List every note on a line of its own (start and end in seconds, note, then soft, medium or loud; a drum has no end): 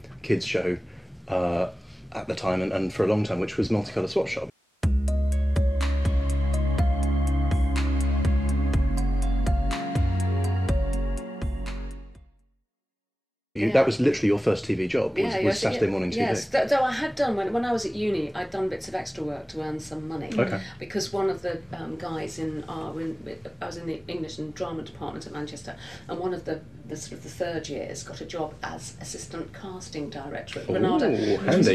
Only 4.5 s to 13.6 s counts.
4.83 5.53 C#2 loud
4.83 8.70 C#3 medium
4.83 6.29 G#3 medium
4.83 8.70 G#3 medium
4.83 8.70 C#4 medium
4.83 8.70 D#4 medium
4.83 8.70 F4 medium
4.83 8.70 C#5 medium
4.83 8.70 C6 medium
4.83 kick loud
4.83 closed hi-hat medium
5.08 5.54 D#5 medium
5.08 closed hi-hat medium
5.32 6.78 C#5 medium
5.32 closed hi-hat medium
5.56 6.03 C#2 loud
5.56 6.50 C#5 medium
5.56 kick loud
5.56 closed hi-hat medium
5.80 7.26 C#4 medium
5.80 clap loud
5.80 closed hi-hat medium
6.05 6.75 C#2 loud
6.05 7.50 C#6 medium
6.05 kick medium
6.05 closed hi-hat medium
6.30 closed hi-hat medium
6.53 6.77 D#5 medium
6.53 closed hi-hat medium
6.78 7.49 C#2 loud
6.78 8.21 F5 loud
6.78 kick loud
6.78 closed hi-hat medium
7.03 8.49 G#3 medium
7.03 closed hi-hat medium
7.27 7.99 C#4 medium
7.27 closed hi-hat medium
7.51 8.22 C#2 loud
7.51 8.73 C#6 medium
7.51 kick loud
7.51 open hi-hat soft
7.76 clap loud
7.76 closed hi-hat medium
8.01 8.74 C#4 medium
8.01 closed hi-hat medium
8.25 8.72 C#2 loud
8.25 8.74 C#5 medium
8.25 kick medium
8.25 closed hi-hat medium
8.49 8.73 C4 medium
8.49 closed hi-hat medium
8.73 9.44 F#1 loud
8.73 12.60 F#3 medium
8.73 10.20 A#3 loud
8.73 12.60 C#4 medium
8.73 12.60 F#4 medium
8.73 12.60 G#4 medium
8.73 12.60 A#4 medium
8.73 12.60 A#5 medium
8.73 10.67 F6 medium
8.73 kick loud
8.73 closed hi-hat medium
8.97 9.43 F#5 medium
8.97 closed hi-hat medium
9.22 9.95 F5 medium
9.22 closed hi-hat medium
9.46 9.70 F#1 loud
9.46 10.40 F5 medium
9.46 kick loud
9.46 closed hi-hat medium
9.71 11.16 F4 medium
9.71 clap loud
9.71 closed hi-hat medium
9.95 10.66 F#2 loud
9.95 11.41 F5 medium
9.95 kick medium
9.95 closed hi-hat medium
10.20 closed hi-hat medium
10.44 10.68 F#5 medium
10.44 closed hi-hat medium
10.69 11.15 F#1 loud
10.69 12.60 C#5 medium
10.69 12.62 D#5 medium
10.69 kick loud
10.69 closed hi-hat medium
10.93 11.65 A#3 medium
10.93 closed hi-hat medium
11.17 11.89 F4 medium
11.17 closed hi-hat medium
11.42 12.12 F#1 loud
11.42 12.13 F5 medium
11.42 kick loud
11.42 open hi-hat soft
11.66 12.38 A#3 medium
11.66 clap loud
11.66 closed hi-hat medium
11.90 12.64 F4 medium
11.90 closed hi-hat medium
12.15 12.62 F#1 loud
12.15 12.64 F5 medium
12.15 kick medium
12.15 closed hi-hat medium
12.39 12.64 A#3 medium
12.39 closed hi-hat medium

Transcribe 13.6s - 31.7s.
You, Yeah. That was literally your first TV job. Was, Yeah, was Saturday morning TV. Yes, though, I had done when, when I was at uni, I'd done bits of extra work to earn some money. Okay. Because one of the um, guys in our, in, I was in the English and Drama department at Manchester, and one of the, the sort of the third years got a job as assistant casting director at Ooh, Granada, which was handy.